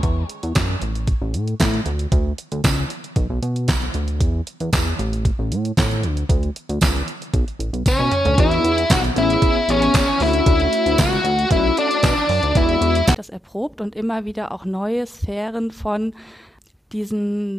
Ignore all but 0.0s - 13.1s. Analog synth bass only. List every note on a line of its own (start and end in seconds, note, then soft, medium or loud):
0.03 0.24 E2 loud
0.43 0.53 E2 loud
0.55 0.76 F#2 medium
0.82 1.13 A1 medium
1.22 1.35 A1 loud
1.34 1.54 A2 medium
1.60 1.81 A2 loud
1.86 2.07 D2 medium
2.12 2.33 D2 loud
2.52 2.62 D2 loud
2.64 2.85 C#2 loud
3.16 3.27 B1 loud
3.30 3.40 B1 loud
3.43 3.70 B2 medium
3.69 3.89 B1 medium
3.95 4.22 D2 medium
4.21 4.41 E2 loud
4.60 4.70 E2 loud
4.73 4.94 E2 loud
4.99 5.31 A1 loud
5.39 5.53 A1 loud
5.51 5.72 A2 medium
5.77 6.05 A2 loud
6.03 6.24 D2 loud
6.29 6.50 D2 loud
6.69 6.79 D2 medium
6.82 7.02 C#2 loud
7.34 7.45 B1 medium
7.59 7.70 A1 medium
7.73 7.83 B1 medium
7.99 8.09 B2 medium
8.25 8.35 D2 loud
8.38 8.59 E2 loud
8.64 8.85 E2 medium
8.90 9.11 B1 loud
9.16 9.37 A1 loud
9.68 9.89 A1 medium
10.20 10.41 D2 loud
10.46 10.67 D2 loud
10.86 10.96 D2 loud
10.99 11.19 C#2 loud
11.24 11.45 D2 loud
11.51 11.72 B1 loud
12.03 12.14 B2 loud
12.29 12.40 F#2 loud
12.43 12.53 D2 loud
12.55 12.76 E2 loud
12.81 13.02 E2 medium
13.08 13.15 B1 loud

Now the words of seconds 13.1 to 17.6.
das erprobt und immer wieder auch neue Sphären von diesem